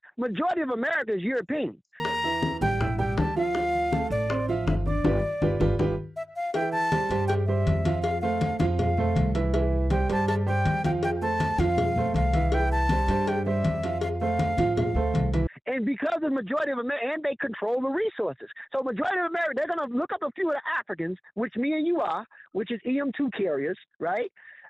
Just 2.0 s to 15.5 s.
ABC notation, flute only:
X:1
M:4/4
L:1/8
Q:1/4=160
K:C
V:1 name="Flute"
_b3 g2 g a f- | f3 d2 e e d- | d6 e f | g a3 g e3 |
f f2 f f3 z | z2 g a a g2 g | g a2 f3 f2 | g a3 g e3 |
f f3 f3 z |]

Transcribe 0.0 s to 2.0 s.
Majority of America is European.